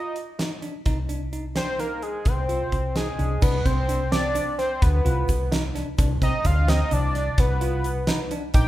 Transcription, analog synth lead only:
0, 0, Header, 1, 2, 480
1, 0, Start_track
1, 0, Key_signature, -3, "minor"
1, 0, Tempo, 465839
1, 886, Time_signature, 11, 3, 24, 8
1, 8940, End_track
2, 0, Start_track
2, 0, Title_t, "Analog synth lead"
2, 0, Program_c, 0, 81
2, 0, Note_on_c, 0, 75, 100
2, 0, Note_on_c, 0, 82, 100
2, 162, Note_off_c, 0, 75, 0
2, 162, Note_off_c, 0, 82, 0
2, 1611, Note_on_c, 0, 72, 103
2, 1611, Note_on_c, 0, 79, 103
2, 1851, Note_on_c, 0, 70, 91
2, 1851, Note_on_c, 0, 77, 91
2, 1867, Note_off_c, 0, 72, 0
2, 1867, Note_off_c, 0, 79, 0
2, 2087, Note_on_c, 0, 68, 80
2, 2087, Note_on_c, 0, 75, 80
2, 2103, Note_off_c, 0, 70, 0
2, 2103, Note_off_c, 0, 77, 0
2, 2338, Note_on_c, 0, 72, 94
2, 2338, Note_on_c, 0, 79, 94
2, 2354, Note_off_c, 0, 68, 0
2, 2354, Note_off_c, 0, 75, 0
2, 3050, Note_off_c, 0, 72, 0
2, 3050, Note_off_c, 0, 79, 0
2, 3056, Note_on_c, 0, 68, 85
2, 3056, Note_on_c, 0, 75, 85
2, 3527, Note_on_c, 0, 71, 89
2, 3527, Note_on_c, 0, 78, 89
2, 3542, Note_off_c, 0, 68, 0
2, 3542, Note_off_c, 0, 75, 0
2, 3764, Note_on_c, 0, 72, 102
2, 3764, Note_on_c, 0, 79, 102
2, 3779, Note_off_c, 0, 71, 0
2, 3779, Note_off_c, 0, 78, 0
2, 4238, Note_off_c, 0, 72, 0
2, 4238, Note_off_c, 0, 79, 0
2, 4244, Note_on_c, 0, 74, 105
2, 4244, Note_on_c, 0, 81, 105
2, 4692, Note_off_c, 0, 74, 0
2, 4692, Note_off_c, 0, 81, 0
2, 4724, Note_on_c, 0, 72, 91
2, 4724, Note_on_c, 0, 79, 91
2, 4963, Note_on_c, 0, 71, 87
2, 4963, Note_on_c, 0, 78, 87
2, 4979, Note_off_c, 0, 72, 0
2, 4979, Note_off_c, 0, 79, 0
2, 5684, Note_off_c, 0, 71, 0
2, 5684, Note_off_c, 0, 78, 0
2, 6419, Note_on_c, 0, 75, 99
2, 6419, Note_on_c, 0, 82, 99
2, 6657, Note_on_c, 0, 77, 92
2, 6657, Note_on_c, 0, 84, 92
2, 6673, Note_off_c, 0, 75, 0
2, 6673, Note_off_c, 0, 82, 0
2, 6893, Note_on_c, 0, 75, 100
2, 6893, Note_on_c, 0, 82, 100
2, 6908, Note_off_c, 0, 77, 0
2, 6908, Note_off_c, 0, 84, 0
2, 7140, Note_on_c, 0, 74, 93
2, 7140, Note_on_c, 0, 81, 93
2, 7155, Note_off_c, 0, 75, 0
2, 7155, Note_off_c, 0, 82, 0
2, 7617, Note_on_c, 0, 71, 84
2, 7617, Note_on_c, 0, 78, 84
2, 7632, Note_off_c, 0, 74, 0
2, 7632, Note_off_c, 0, 81, 0
2, 8570, Note_off_c, 0, 71, 0
2, 8570, Note_off_c, 0, 78, 0
2, 8801, Note_on_c, 0, 79, 93
2, 8801, Note_on_c, 0, 86, 93
2, 8940, Note_off_c, 0, 79, 0
2, 8940, Note_off_c, 0, 86, 0
2, 8940, End_track
0, 0, End_of_file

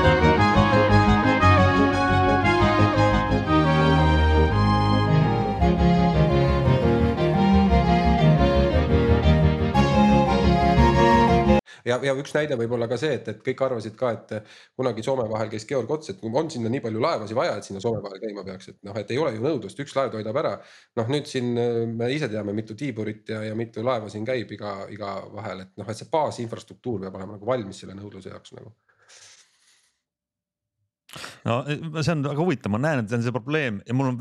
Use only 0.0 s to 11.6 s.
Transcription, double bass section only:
0, 0, Header, 1, 2, 480
1, 0, Start_track
1, 0, Tempo, 342857
1, 542, Time_signature, 6, 3, 24, 8
1, 4859, Tempo, 355661
1, 8219, Tempo, 344234
1, 16075, End_track
2, 0, Start_track
2, 0, Title_t, "Double bass section"
2, 0, Program_c, 0, 48
2, 64, Note_on_c, 0, 39, 54
2, 160, Note_off_c, 0, 39, 0
2, 310, Note_on_c, 0, 39, 48
2, 404, Note_off_c, 0, 39, 0
2, 548, Note_on_c, 0, 32, 64
2, 642, Note_off_c, 0, 32, 0
2, 794, Note_on_c, 0, 32, 53
2, 886, Note_off_c, 0, 32, 0
2, 1031, Note_on_c, 0, 32, 45
2, 1123, Note_off_c, 0, 32, 0
2, 1269, Note_on_c, 0, 32, 63
2, 1362, Note_off_c, 0, 32, 0
2, 1512, Note_on_c, 0, 32, 47
2, 1604, Note_off_c, 0, 32, 0
2, 1733, Note_on_c, 0, 32, 42
2, 1828, Note_off_c, 0, 32, 0
2, 1982, Note_on_c, 0, 30, 67
2, 2076, Note_off_c, 0, 30, 0
2, 2220, Note_on_c, 0, 30, 50
2, 2313, Note_off_c, 0, 30, 0
2, 2452, Note_on_c, 0, 30, 42
2, 2547, Note_off_c, 0, 30, 0
2, 2694, Note_on_c, 0, 30, 64
2, 2789, Note_off_c, 0, 30, 0
2, 2944, Note_on_c, 0, 30, 43
2, 3037, Note_off_c, 0, 30, 0
2, 3166, Note_on_c, 0, 30, 41
2, 3263, Note_off_c, 0, 30, 0
2, 3406, Note_on_c, 0, 32, 60
2, 3503, Note_off_c, 0, 32, 0
2, 3655, Note_on_c, 0, 32, 47
2, 3751, Note_off_c, 0, 32, 0
2, 3892, Note_on_c, 0, 32, 34
2, 3989, Note_off_c, 0, 32, 0
2, 4128, Note_on_c, 0, 32, 54
2, 4226, Note_off_c, 0, 32, 0
2, 4381, Note_on_c, 0, 32, 45
2, 4476, Note_off_c, 0, 32, 0
2, 4619, Note_on_c, 0, 32, 39
2, 4716, Note_off_c, 0, 32, 0
2, 4857, Note_on_c, 0, 39, 45
2, 6233, Note_off_c, 0, 39, 0
2, 6295, Note_on_c, 0, 32, 39
2, 7509, Note_off_c, 0, 32, 0
2, 7739, Note_on_c, 0, 37, 47
2, 7834, Note_off_c, 0, 37, 0
2, 7978, Note_on_c, 0, 37, 41
2, 8073, Note_off_c, 0, 37, 0
2, 8216, Note_on_c, 0, 37, 40
2, 8313, Note_off_c, 0, 37, 0
2, 8461, Note_on_c, 0, 37, 39
2, 8557, Note_off_c, 0, 37, 0
2, 8713, Note_on_c, 0, 37, 43
2, 8807, Note_off_c, 0, 37, 0
2, 8940, Note_on_c, 0, 37, 40
2, 9036, Note_off_c, 0, 37, 0
2, 9191, Note_on_c, 0, 39, 49
2, 9285, Note_off_c, 0, 39, 0
2, 9425, Note_on_c, 0, 39, 40
2, 9521, Note_off_c, 0, 39, 0
2, 9668, Note_on_c, 0, 39, 39
2, 9764, Note_off_c, 0, 39, 0
2, 9910, Note_on_c, 0, 39, 46
2, 10005, Note_off_c, 0, 39, 0
2, 10152, Note_on_c, 0, 39, 44
2, 10248, Note_off_c, 0, 39, 0
2, 10404, Note_on_c, 0, 39, 42
2, 10497, Note_off_c, 0, 39, 0
2, 10647, Note_on_c, 0, 37, 49
2, 10739, Note_off_c, 0, 37, 0
2, 10880, Note_on_c, 0, 37, 41
2, 10974, Note_off_c, 0, 37, 0
2, 11130, Note_on_c, 0, 37, 39
2, 11222, Note_off_c, 0, 37, 0
2, 11363, Note_on_c, 0, 37, 52
2, 11456, Note_off_c, 0, 37, 0
2, 11610, Note_on_c, 0, 37, 48
2, 11701, Note_off_c, 0, 37, 0
2, 11833, Note_on_c, 0, 37, 44
2, 11928, Note_off_c, 0, 37, 0
2, 12078, Note_on_c, 0, 39, 48
2, 12171, Note_off_c, 0, 39, 0
2, 12321, Note_on_c, 0, 39, 52
2, 12413, Note_off_c, 0, 39, 0
2, 12565, Note_on_c, 0, 39, 43
2, 12656, Note_off_c, 0, 39, 0
2, 12793, Note_on_c, 0, 39, 55
2, 12886, Note_off_c, 0, 39, 0
2, 13032, Note_on_c, 0, 39, 54
2, 13125, Note_off_c, 0, 39, 0
2, 13278, Note_on_c, 0, 39, 50
2, 13369, Note_off_c, 0, 39, 0
2, 13518, Note_on_c, 0, 37, 59
2, 13609, Note_off_c, 0, 37, 0
2, 13751, Note_on_c, 0, 37, 58
2, 13843, Note_off_c, 0, 37, 0
2, 13992, Note_on_c, 0, 37, 47
2, 14084, Note_off_c, 0, 37, 0
2, 14224, Note_on_c, 0, 37, 62
2, 14317, Note_off_c, 0, 37, 0
2, 14466, Note_on_c, 0, 37, 53
2, 14558, Note_off_c, 0, 37, 0
2, 14697, Note_on_c, 0, 37, 54
2, 14791, Note_off_c, 0, 37, 0
2, 14933, Note_on_c, 0, 37, 64
2, 15028, Note_off_c, 0, 37, 0
2, 15175, Note_on_c, 0, 37, 58
2, 15270, Note_off_c, 0, 37, 0
2, 15409, Note_on_c, 0, 37, 54
2, 15506, Note_off_c, 0, 37, 0
2, 15662, Note_on_c, 0, 37, 64
2, 15757, Note_off_c, 0, 37, 0
2, 15898, Note_on_c, 0, 37, 54
2, 15994, Note_off_c, 0, 37, 0
2, 16075, End_track
0, 0, End_of_file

